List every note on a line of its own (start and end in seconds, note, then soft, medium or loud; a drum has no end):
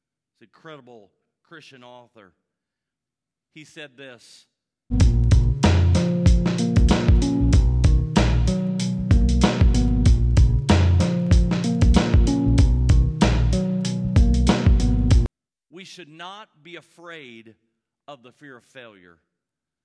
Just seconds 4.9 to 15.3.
4.90 5.02 B2 medium
4.90 5.01 D#3 medium
4.90 5.00 F#3 medium
4.90 5.01 A#3 medium
4.90 5.01 B3 medium
5.00 5.29 A#1 loud
5.00 5.63 A#2 medium
5.00 kick medium
5.00 closed hi-hat medium
5.31 5.49 A#1 medium
5.31 7.53 C#3 medium
5.31 kick medium
5.31 closed hi-hat medium
5.63 5.93 F2 medium
5.63 6.26 A#2 medium
5.63 snare loud
5.63 closed hi-hat medium
5.95 7.53 F3 loud
5.95 snare soft
5.95 closed hi-hat medium
6.26 6.88 A#2 medium
6.26 kick medium
6.26 closed hi-hat medium
6.46 snare soft
6.58 7.54 A#3 medium
6.58 closed hi-hat medium
6.76 6.89 C#2 medium
6.76 kick loud
6.76 closed hi-hat soft
6.89 7.53 A#2 medium
6.89 snare loud
6.89 closed hi-hat medium
7.08 kick medium
7.22 7.53 C#4 medium
7.22 closed hi-hat medium
7.40 7.52 A#1 medium
7.53 7.99 B1 loud
7.53 8.78 B2 medium
7.53 kick medium
7.53 closed hi-hat medium
7.84 10.06 D#3 medium
7.84 kick medium
7.84 closed hi-hat medium
8.16 8.45 A#1 medium
8.16 snare loud
8.16 closed hi-hat loud
8.47 10.06 F#3 medium
8.47 closed hi-hat medium
8.80 9.41 B2 medium
8.80 closed hi-hat medium
8.98 muted fingered electric bass stroke soft
9.11 9.40 B1 medium
9.11 10.06 A#3 medium
9.11 kick medium
9.11 closed hi-hat medium
9.29 closed hi-hat soft
9.41 10.06 B2 medium
9.41 snare loud
9.41 closed hi-hat medium
9.61 kick medium
9.74 10.03 G#1 medium
9.74 10.06 B3 medium
9.74 closed hi-hat medium
10.06 10.35 A#1 loud
10.06 10.68 A#2 medium
10.06 kick medium
10.06 closed hi-hat medium
10.37 10.54 A#1 medium
10.37 12.58 C#3 medium
10.37 kick medium
10.37 closed hi-hat medium
10.69 10.98 F2 medium
10.69 11.31 A#2 medium
10.69 snare loud
10.69 closed hi-hat loud
11.00 12.58 F3 loud
11.00 snare soft
11.00 closed hi-hat medium
11.31 11.93 A#2 medium
11.31 kick medium
11.31 closed hi-hat medium
11.51 snare soft
11.64 12.59 A#3 medium
11.64 closed hi-hat medium
11.81 11.94 C#2 medium
11.81 kick medium
11.81 closed hi-hat soft
11.94 12.58 A#2 medium
11.94 snare loud
11.94 closed hi-hat medium
12.14 kick medium
12.27 12.59 C#4 medium
12.27 closed hi-hat medium
12.46 12.57 A#1 medium
12.58 13.05 B1 loud
12.58 13.83 B2 medium
12.58 kick medium
12.58 closed hi-hat medium
12.89 15.11 D#3 medium
12.89 kick medium
12.89 closed hi-hat medium
13.21 13.50 A#1 medium
13.21 snare loud
13.21 closed hi-hat medium
13.53 15.11 F#3 medium
13.53 closed hi-hat medium
13.85 14.47 B2 medium
13.85 closed hi-hat medium
14.04 muted fingered electric bass stroke soft
14.16 14.45 B1 medium
14.16 15.11 A#3 medium
14.16 kick loud
14.16 closed hi-hat medium
14.34 closed hi-hat soft
14.47 15.11 B2 medium
14.47 snare loud
14.47 closed hi-hat medium
14.66 kick medium
14.80 15.08 G#1 medium
14.80 15.11 B3 medium
14.80 closed hi-hat medium
15.11 15.26 A#1 loud
15.11 15.26 A#2 medium
15.11 kick medium
15.11 closed hi-hat medium